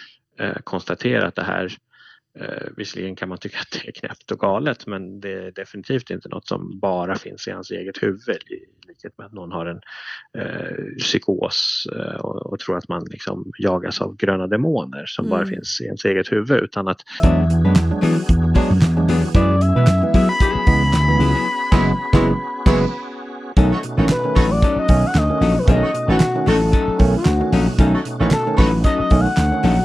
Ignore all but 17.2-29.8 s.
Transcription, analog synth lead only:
X:1
M:4/4
L:1/16
Q:"Swing 16ths" 1/4=114
K:Bmix
V:1 name="Analog synth lead"
e2 z12 z2 | =d2 e4 e b8- b- | b12 z4 | z4 B3 =d2 ^d2 f d3 B |
d3 F3 A4- A F4 z | z4 A2 B2 (3d2 d2 f2- f4 |]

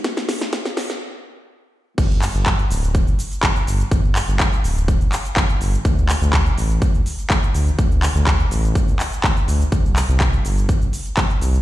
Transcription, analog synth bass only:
X:1
M:4/4
L:1/16
Q:1/4=124
K:Dm
V:1 name="Analog synth bass" clef=bass
z16 | G,,,2 z G,,,2 z D,,,3 G,,, z2 G,,, z G,,, z | G,,,2 z G,,,2 z D,,,3 G,,, z2 G,,, z G,,, z | D,,2 z D,,2 z A,,,3 D,, z2 D,, z D,, z |
D,,2 z D,,2 z A,,,3 D,, z2 D,, z D,, z | C,,2 z C,,2 z G,,,3 C,, z2 C,, z C,, z |]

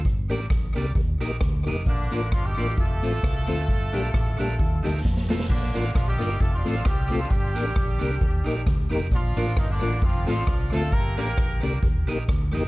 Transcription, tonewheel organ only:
X:1
M:4/4
L:1/16
Q:"Swing" 1/4=132
K:Bb
V:1 name="Tonewheel organ"
z2 [B,DGB] z3 [B,DGB] z [GB]2 [B,EGB] z3 [B,EGB] z | z2 [B,DFB] z3 [B,DFB] z [FA]2 [A,CFA] z3 [A,CFA] z | z2 [G,B,DG] z3 [G,B,DG] z [EG]2 [G,B,EG] z3 [A,CFA] z | z2 [B,DFB] z3 [B,DFB] z [FA]2 [A,CFA] z3 [A,CFA] z |
z2 [B,DGB] z3 [B,DGB] z [GB]2 [B,EGB] z3 [B,EGB] z | z2 [B,DFB] z3 [B,DFB] z [FA]2 [A,CFA] z3 [A,CFA] z | z2 [B,DGB] z3 [B,DGB] z [GB]2 [B,EGB] z3 [B,EGB] z |]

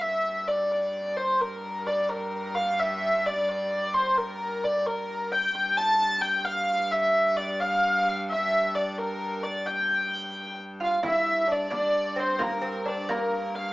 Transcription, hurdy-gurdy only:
X:1
M:6/8
L:1/8
Q:3/8=87
K:Gdor
V:1 name="Hurdy-gurdy"
e2 d d2 c | B2 d B2 f | e2 d d2 c | B2 d B2 g |
g a2 g f2 | e2 d f2 f | e2 d B2 d | g4 z f |
e2 d d2 c | B2 d B2 f |]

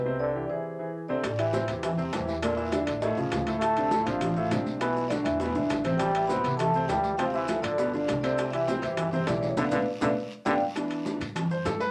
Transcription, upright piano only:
X:1
M:4/4
L:1/8
Q:1/4=202
K:Ephr
V:1 name="Upright piano"
[C,Cc]2 [E,EG] [E,E_A]2 [E,E^G]2 [^B,,^B,^B] | [K:Am] z [E,EG] [C,Cc] [E,EG]2 [C,Cc] [E,EG]2 | [_B,,_B,_B]2 [D,DE]2 [A,,A,A] [^C,^C^E]2 [A,,A,A]- | [A,,A,A] [C,CD] [A,,A,A] [C,CD]2 [A,,A,A] [C,CD]2 |
[B,,B,B]2 [D,D^F]2 [B,,B,B] [D,DE]2 [C,Cc]- | [C,Cc] [E,EG] [C,Cc] [E,EG]2 [C,Cc] [E,EG]2 | [C,Cc]2 [F,FA]2 [B,,B,B] [D,DF]2 [C,Cc]- | [C,Cc] [E,EG] [C,Cc] [E,EG]2 [C,Cc] [E,EG]2 |
[A,B,D] [A,B,D] z [A,B,D] z2 [G,B,D] z | [K:Gmix] [E,B,D]3 z2 c A B |]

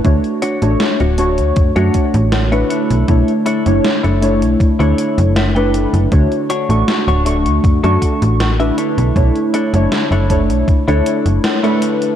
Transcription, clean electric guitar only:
X:1
M:4/4
L:1/16
Q:1/4=79
K:Bm
V:1 name="Clean electric guitar"
z2 [DFc] z2 [DFc] z3 [DFc]2 z2 [DFc] [DEAc]2- | [DEAc] z [DEAc] z2 [DEAc] z3 [DEAc]2 z e [DEABg]3 | z2 [DFc] z2 [DFc] z3 [DFA]2 z2 [DFe] [DEAc]2- | [DEAc] z [DEAc] z2 [DEAc] z3 [DEAc]2 z2 [DEAc]3 |]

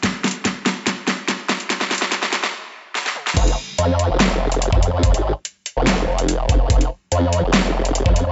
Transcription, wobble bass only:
X:1
M:4/4
L:1/16
Q:1/4=144
K:Cphr
V:1 name="Wobble bass" clef=bass
z16 | z16 | [K:Fm] F,,,2 z2 F,,3 F,,,2 F,,,4 F,,2 F,,- | F,, A,,,2 z4 F,,,2 F,,, F,,,4 F,,,2 |
F,,,2 z2 F,,3 F,,,2 F,,,4 F,,2 F,, |]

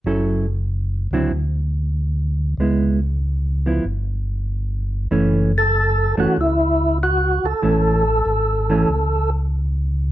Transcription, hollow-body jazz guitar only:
X:1
M:4/4
L:1/8
Q:"Swing" 1/4=95
K:F#m
V:1 name="Hollow-body jazz guitar"
[F,CEA] z2 [D,F,^B,E] z4 | [G,B,E] z2 [^E,B,=E] z4 | [E,A,C] z2 [E,A,C] z4 | [E,A,C] z2 [E,A,C] z4 |]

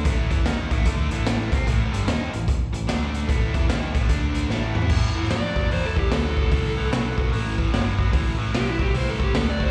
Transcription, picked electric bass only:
X:1
M:4/4
L:1/8
Q:"Swing" 1/4=148
K:Am
V:1 name="Picked electric bass" clef=bass
A,,, E,, ^D,, A,,, =D,, A,,,2 C,, | A,,, G,,, ^D,, A,,, z A,,, =D,,2 | A,,, E,, ^D,, A,,, =D,,2 A,,, E,, | A,,2 F,,2 E,,2 D,,2 |
C,,2 B,,,2 A,,,2 G,,,2 | A,,,2 B,,,2 C,, z D,,2 |]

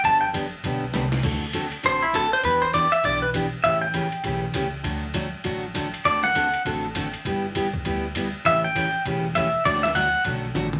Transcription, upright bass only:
X:1
M:4/4
L:1/8
Q:"Swing" 1/4=200
K:Dmix
V:1 name="Upright bass" clef=bass
G,,,4 B,,,2 C,,2 | D,,4 A,,,4 | E,,4 B,,,4 | A,,,4 B,,,2 ^C,,2 |
D,,4 A,,,4 | D,,4 A,,,4 | G,,,4 D,,4 | A,,,4 E,,,4 |
D,,4 B,,,2 A,,,2 |]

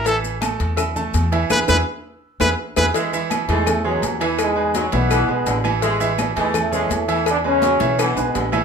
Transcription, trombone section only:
X:1
M:4/4
L:1/8
Q:1/4=166
K:A
V:1 name="Trombone section" clef=bass
z8 | z8 | z3 [G,,G,] [A,,A,] [F,,F,]2 z | [G,,G,]2 [G,,G,] [B,,B,]4 z |
z3 [G,,G,] [A,,A,]2 [A,,A,]2 | [D,D] [C,C]3 [B,,B,]3 z |]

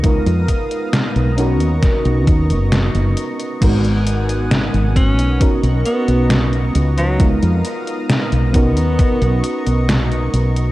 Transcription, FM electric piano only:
X:1
M:4/4
L:1/8
Q:1/4=67
K:Blyd
V:1 name="FM electric piano"
[G,B,DEA]3 [B,CDFA]4- [B,CDFA] | [G,B,DFA]4 [B,CDFA]4 | [G,B,DEA]3 [B,CDFA]4- [B,CDFA] |]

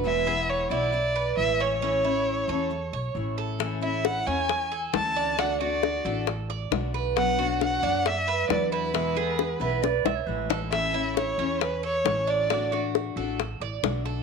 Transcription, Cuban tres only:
X:1
M:4/4
L:1/8
Q:1/4=135
K:A
V:1 name="Cuban tres"
B G2 E2 B2 C | C E2 A2 c2 A- | A E2 C2 A2 D | D F2 A2 d2 B- |
B F2 D2 B2 E | E G2 B2 e2 A- | A E2 C2 A2 D | D F2 A2 d2 A |]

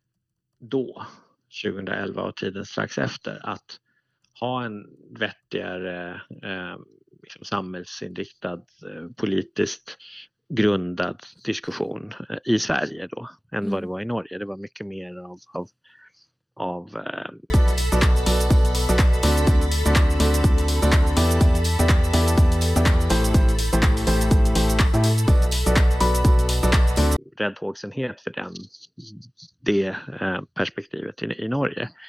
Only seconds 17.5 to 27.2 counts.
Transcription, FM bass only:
X:1
M:4/4
L:1/16
Q:"Swing 16ths" 1/4=124
K:Bphr
V:1 name="FM bass" clef=bass
B,,,3 B,,,3 B,,,2 B,,,3 B,,,3 D,,2 | D,,3 D,,3 D,,2 D,,3 D,,3 E,,2 | E,,3 E,,3 E,,2 E,,3 E,,3 A,,,2 | A,,,3 A,,,3 A,,,2 A,,,2 A,,,3 A,,3 |
B,,,3 B,,,3 B,,,2 B,,,3 B,,,3 D,,2 |]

